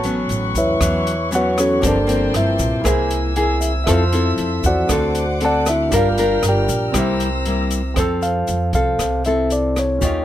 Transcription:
Already playing: upright bass A1, nylon-string guitar A2, grand piano F#4 B4 C#5 A5, string section B4 F#5 C#6
0.03 nylon-string guitar F#3 B3 C#4, closed hi-hat, shaker
0.29 upright bass A1, closed hi-hat, shaker
0.55 upright bass E2, tine electric piano E4 B4 C#5 E5, kick, closed hi-hat, shaker
0.81 upright bass E2, nylon-string guitar E3 F#3 B3 C#4, kick, cross-stick, closed hi-hat, shaker
1.07 closed hi-hat, shaker
1.31 nylon-string guitar F#3 B3 C#4, closed hi-hat, shaker
1.35 tine electric piano F#4 B4 C#5 F#5
1.58 tine electric piano C#4 F#4 A4 C#5, cross-stick, closed hi-hat, shaker
1.80 upright bass G1, nylon-string guitar G2 F3 A#3 C4, grand piano A#3 G4, string section A#3 G5 A5, kick, closed hi-hat, shaker
1.84 tine electric piano D4 A4 A#4 D5, grand piano C5 A5, string section C6
2.07 nylon-string guitar F3 A#3 C4, closed hi-hat, shaker
2.34 upright bass G1, tine electric piano E4 E5, cross-stick, closed hi-hat
2.59 upright bass A#1, kick, closed hi-hat, shaker
2.81 upright bass C2, nylon-string guitar C3 A#3 E4 G#4, grand piano E4 A#4, kick, cross-stick, closed hi-hat
2.85 grand piano C5 G#5, string section G#5 E6, shaker
3.11 closed hi-hat, shaker
3.36 nylon-string guitar A#3 E4 G#4, grand piano G#5, closed hi-hat
3.61 grand piano E5, closed hi-hat, shaker
3.84 upright bass F2, nylon-string guitar F3 C4 E4, grand piano A4 E5, string section A4 E5, kick, cross-stick, closed hi-hat, shaker
3.88 grand piano F4 C5, nylon-string guitar A4
4.12 nylon-string guitar C4 E4 A4, closed hi-hat, shaker
4.38 upright bass F2, closed hi-hat
4.64 upright bass E2, tine electric piano F#4 C5 D5 F#5, kick, closed hi-hat, shaker
4.87 upright bass D2, nylon-string guitar D3 C4 F#4, grand piano D4 A4, string section C5 F#5 D6, kick, cross-stick, closed hi-hat, shaker
4.91 nylon-string guitar A4, grand piano C5 F#5
5.15 closed hi-hat, shaker
5.41 nylon-string guitar C4 F#4 A4, closed hi-hat
5.45 tine electric piano A4 D5 F#5 A5
5.66 tine electric piano E4 E5, cross-stick, closed hi-hat, shaker
5.89 upright bass G1, grand piano D4 G4 A#4, nylon-string guitar D4 F4, string section A#4 G5 F6, kick, closed hi-hat, shaker
5.93 nylon-string guitar G3 A#4, tine electric piano F4 F5, grand piano F5
5.97 tine electric piano A#4 D5
6.18 nylon-string guitar D4 F4 A#4, closed hi-hat, shaker
6.43 upright bass G1, cross-stick, closed hi-hat, shaker
6.49 tine electric piano G4 A#4 D5 G5
6.68 upright bass A#1, closed hi-hat, shaker
6.92 upright bass C2, nylon-string guitar C3 G3 A#3 E4, grand piano C4 G4 A#4, string section C5 A#5 E6, kick, cross-stick, closed hi-hat, shaker
6.98 grand piano E5
7.20 closed hi-hat, shaker
7.45 nylon-string guitar G3 A#3 E4, closed hi-hat
7.71 closed hi-hat, shaker
7.94 upright bass F2, nylon-string guitar F3 C4, grand piano C4 A4, tine electric piano C5, kick, cross-stick, closed hi-hat, shaker
7.99 nylon-string guitar A4, grand piano E6
8.22 tine electric piano F5, closed hi-hat, shaker
8.47 upright bass F2, closed hi-hat, shaker
8.73 upright bass C2, nylon-string guitar C4 A4, tine electric piano F5, kick, closed hi-hat, shaker
8.99 upright bass C2, nylon-string guitar C3, kick, cross-stick, closed hi-hat, shaker
9.24 nylon-string guitar C4 E4 A4, tine electric piano E5, closed hi-hat, shaker
9.50 tine electric piano D5, closed hi-hat, shaker
9.76 tine electric piano C#5, cross-stick, closed hi-hat, shaker
9.98 upright bass D#2, nylon-string guitar D#3 C#4 F4 G4, grand piano C#4 F4 G4, kick, closed hi-hat, shaker
10.04 grand piano D#5

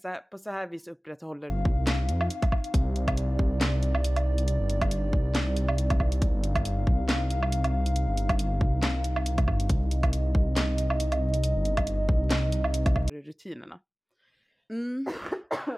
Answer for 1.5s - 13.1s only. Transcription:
Already playing: detuned saw bass G1, analog synth pad C4 D#4 F5
1.65 detuned saw bass C2, kick
1.87 snare, clap, closed hi-hat
2.09 detuned saw bass F2, closed hi-hat
2.21 low woodblock
2.30 closed hi-hat
2.42 kick, closed hi-hat, low woodblock
2.52 kick, low woodblock
2.64 closed hi-hat
2.74 detuned saw bass C2, analog synth pad D5, kick, closed hi-hat
2.96 closed hi-hat
3.08 kick, closed hi-hat, low woodblock
3.17 closed hi-hat
3.39 detuned saw bass C2, kick
3.61 snare, clap, closed hi-hat
3.83 closed hi-hat
3.95 low woodblock
4.04 closed hi-hat
4.16 closed hi-hat, low woodblock
4.38 closed hi-hat
4.48 closed hi-hat
4.60 detuned saw bass G1
4.70 closed hi-hat
4.81 kick, closed hi-hat, low woodblock
4.91 closed hi-hat
5.13 detuned saw bass C2, kick
5.35 snare, clap, closed hi-hat
5.57 closed hi-hat
5.68 low woodblock
5.78 closed hi-hat
5.90 kick, closed hi-hat, low woodblock
6.00 kick, low woodblock
6.12 closed hi-hat
6.22 analog synth pad F5, kick, closed hi-hat
6.34 detuned saw bass G1
6.44 closed hi-hat
6.56 kick, closed hi-hat, low woodblock
6.65 closed hi-hat
6.87 detuned saw bass C2, kick
7.09 snare, clap, closed hi-hat
7.30 closed hi-hat
7.43 low woodblock
7.52 closed hi-hat
7.64 closed hi-hat, low woodblock
7.86 closed hi-hat
7.96 closed hi-hat
8.08 detuned saw bass G1
8.17 closed hi-hat
8.29 kick, closed hi-hat, low woodblock
8.39 closed hi-hat
8.61 detuned saw bass C2, kick
8.83 snare, clap, closed hi-hat
9.04 closed hi-hat
9.16 low woodblock
9.26 closed hi-hat
9.38 kick, closed hi-hat, low woodblock
9.48 detuned saw bass G1, kick, low woodblock
9.60 detuned saw bass G1, closed hi-hat
9.69 detuned saw bass C2, analog synth pad D#5, kick, closed hi-hat
9.91 closed hi-hat
10.03 kick, closed hi-hat, low woodblock
10.13 closed hi-hat
10.35 detuned saw bass C2, kick
10.56 snare, clap, closed hi-hat
10.78 closed hi-hat
10.90 low woodblock
11.00 closed hi-hat
11.12 closed hi-hat, low woodblock
11.34 closed hi-hat
11.44 closed hi-hat
11.55 detuned saw bass G1
11.65 closed hi-hat
11.77 kick, closed hi-hat, low woodblock
11.87 closed hi-hat
12.09 detuned saw bass C2, kick
12.31 snare, clap, closed hi-hat
12.52 closed hi-hat
12.64 low woodblock
12.74 closed hi-hat
12.86 kick, closed hi-hat, low woodblock
12.96 kick, low woodblock

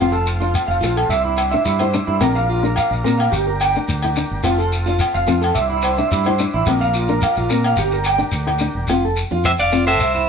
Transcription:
Already playing: fingered electric bass F1, clean electric guitar F4
0.00 nylon-string guitar C4, transistor combo organ C4 F4 A4
0.12 clean electric guitar A4, shekere
0.27 shekere
0.40 nylon-string guitar D4, clean electric guitar F4, shekere
0.55 low agogo, shekere
0.68 fingered electric bass F1, clean electric guitar F5, shekere
0.81 fingered electric bass A#1, clean electric guitar F4, muted nylon-string guitar stroke, shekere
0.96 clean electric guitar A4, low agogo, shekere
1.09 fingered electric bass C2, transistor combo organ D4 C5, clean electric guitar E5, shekere
1.13 transistor combo organ E4
1.25 clean electric guitar E4
1.37 muted clean electric guitar stroke, low agogo, shekere
1.52 nylon-string guitar D4, clean electric guitar E5, shekere
1.65 fingered electric bass G2, clean electric guitar E4, shekere
1.79 nylon-string guitar E4, clean electric guitar C5, low agogo, shekere
1.93 nylon-string guitar D4, shekere
2.07 fingered electric bass G2, clean electric guitar E4
2.21 fingered electric bass A#1, nylon-string guitar C4, transistor combo organ F4 A#4, clean electric guitar A#4, low agogo, shekere
2.35 clean electric guitar F5, shekere
2.50 clean electric guitar F4
2.63 nylon-string guitar D4, clean electric guitar A#4, shekere
2.76 clean electric guitar F5, low agogo, shekere
2.91 fingered electric bass A#1, shekere
3.04 fingered electric bass A#2, nylon-string guitar C4, clean electric guitar A#4, shekere
3.18 clean electric guitar F5, low agogo, shekere
3.31 fingered electric bass G1, transistor combo organ G4, clean electric guitar G4, shekere
3.47 clean electric guitar A#4
3.60 clean electric guitar G5, low agogo, shekere
3.75 nylon-string guitar D4, shekere
3.88 fingered electric bass D2, shekere
4.02 nylon-string guitar E4, low agogo, shekere
4.16 nylon-string guitar D4, shekere
4.31 fingered electric bass G1
4.43 fingered electric bass F1, nylon-string guitar C4, transistor combo organ C4 F4 A4, clean electric guitar F4, low agogo, shekere
4.58 clean electric guitar A4, shekere
4.72 shekere
4.86 nylon-string guitar D4, clean electric guitar F4, shekere
4.99 low agogo, shekere
5.14 fingered electric bass F1, clean electric guitar F5, shekere
5.27 fingered electric bass F2, nylon-string guitar C4, clean electric guitar F4, shekere
5.41 clean electric guitar A4, low agogo, shekere
5.54 fingered electric bass C2, transistor combo organ D4 E4 C5, clean electric guitar E5, shekere
5.70 clean electric guitar E4
5.82 clean electric guitar C5, low agogo, shekere
5.98 nylon-string guitar D4, clean electric guitar E5, shekere
6.12 fingered electric bass G2, clean electric guitar E4, shekere
6.25 nylon-string guitar E4, clean electric guitar C5, low agogo, shekere
6.39 nylon-string guitar D4, shekere
6.54 fingered electric bass A1, clean electric guitar E4
6.66 fingered electric bass A#1, nylon-string guitar C4, transistor combo organ D4 F4 A#4, muted clean electric guitar stroke, low agogo, shekere
6.81 clean electric guitar F5, shekere
6.94 clean electric guitar F4, shekere
7.08 nylon-string guitar D4, clean electric guitar A#4, shekere
7.21 clean electric guitar F5, low agogo, shekere
7.36 fingered electric bass A#1, clean electric guitar F4, shekere
7.50 fingered electric bass A#2, nylon-string guitar C4, clean electric guitar A#4, shekere
7.64 clean electric guitar F5, low agogo, shekere
7.77 fingered electric bass G1, transistor combo organ D4 G4, clean electric guitar G4, shekere
7.91 clean electric guitar A#4, shekere
8.04 clean electric guitar G5, low agogo, shekere
8.18 nylon-string guitar D4, shekere
8.32 fingered electric bass D2, shekere
8.47 nylon-string guitar E4, low agogo, shekere
8.59 nylon-string guitar D4, shekere
8.75 fingered electric bass E1
8.87 fingered electric bass F1, nylon-string guitar C4, clean electric guitar F4, low agogo, shekere
9.05 clean electric guitar A4
9.16 shekere
9.31 fingered electric bass F2, nylon-string guitar D4, clean electric guitar F4
9.44 clean electric guitar C5 E5, low agogo, shekere
9.58 fingered electric bass F1, clean electric guitar D5 F5, shekere
9.72 nylon-string guitar C4, clean electric guitar F4, shekere
9.87 clean electric guitar A4 C5 E5, low agogo
10.00 fingered electric bass C2, clean electric guitar E5, shekere
10.14 clean electric guitar E4, shekere

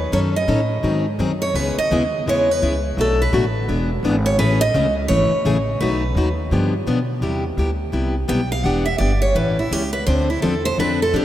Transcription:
Already playing: upright bass D#2, steel-string acoustic guitar B4
0.12 upright bass F#2, steel-string acoustic guitar D#3 F#3 C#4 D#4 A4 C#5
0.36 steel-string acoustic guitar D#5
0.48 upright bass A2, steel-string acoustic guitar D#3 F#3 C#4 D#4 A4
0.83 upright bass G#2, steel-string acoustic guitar D#3 F#3 C4 D#4 G#4
1.19 upright bass F#2, steel-string acoustic guitar D#3 F#3 C4 D#4 G#4
1.42 steel-string acoustic guitar C#5
1.54 upright bass C#2, steel-string acoustic guitar C#3 G#3 B3 E4 G#4 B4
1.77 steel-string acoustic guitar D#5, muted upright bass stroke
1.91 upright bass D#2, steel-string acoustic guitar C#3 G#3 B3 E4 G#4
2.26 upright bass E2, steel-string acoustic guitar C#3 G#3 B3 E4 G#4 C#5
2.51 steel-string acoustic guitar B4
2.62 upright bass C#2, steel-string acoustic guitar C#3 G#3 B3 E4 G#4
2.97 upright bass B1, steel-string acoustic guitar B2 F#3 A3 D4 F#4 A4
3.22 steel-string acoustic guitar B4
3.32 upright bass A1, steel-string acoustic guitar B2 F#3 A3 D4 F#4
3.68 upright bass E1, steel-string acoustic guitar E3 B3 D4 G#4
4.03 upright bass G#1, steel-string acoustic guitar E3 B3 D4 G#4
4.26 steel-string acoustic guitar C#5
4.38 upright bass A1, steel-string acoustic guitar C#3 E3 A3 C#4 G#4 B4
4.61 steel-string acoustic guitar D#5
4.74 upright bass C#2, steel-string acoustic guitar C#3 E3 A3 C#4 G#4
5.08 upright bass G#1, steel-string acoustic guitar C#3 E3 A3 C#4 G#4 C#5
5.31 muted upright bass stroke
5.44 upright bass A1, steel-string acoustic guitar C#3 E3 A3 C#4 G#4
5.80 upright bass B1, steel-string acoustic guitar B2 F#3 A3 D#4 F#4 B4
6.15 upright bass D#2, steel-string acoustic guitar B2 F#3 A3 D#4 F#4
6.51 upright bass G2, steel-string acoustic guitar D3 F3 B3 D4 G4
6.86 upright bass B2, steel-string acoustic guitar D3 F3 B3 D4 G4
7.21 upright bass E2, steel-string acoustic guitar C3 G3 B3 E4 G4
7.57 upright bass D2, steel-string acoustic guitar C3 G3 B3 E4 G4
7.92 upright bass C2, steel-string acoustic guitar C3 G3 B3 E4 G4
8.28 upright bass B1, steel-string acoustic guitar C3 G3 B3 E4 G4 G5
8.52 steel-string acoustic guitar F5
8.64 upright bass E1, steel-string acoustic guitar E3 B3 D4 G4 F#5
8.86 steel-string acoustic guitar E5
8.98 upright bass G1, steel-string acoustic guitar E3 B3 D4 G4 D5
9.22 steel-string acoustic guitar C#5
9.35 upright bass A1, steel-string acoustic guitar E3 G3 C#4 E4 A4 B4
9.59 steel-string acoustic guitar E4
9.71 upright bass C#2, steel-string acoustic guitar E3 G3 C#4 E4 G4 A4
9.93 steel-string acoustic guitar B4
10.06 upright bass D2, steel-string acoustic guitar D3 F3 C4 D4 A4 C5
10.30 steel-string acoustic guitar E4
10.42 upright bass E2, steel-string acoustic guitar D3 F3 C4 D4 A4
10.65 steel-string acoustic guitar C5
10.78 upright bass F2, steel-string acoustic guitar D3 F3 C4 D4 A4 B4
11.02 steel-string acoustic guitar A4
11.13 upright bass C3, steel-string acoustic guitar D3 F3 C4 D4 G4 A4

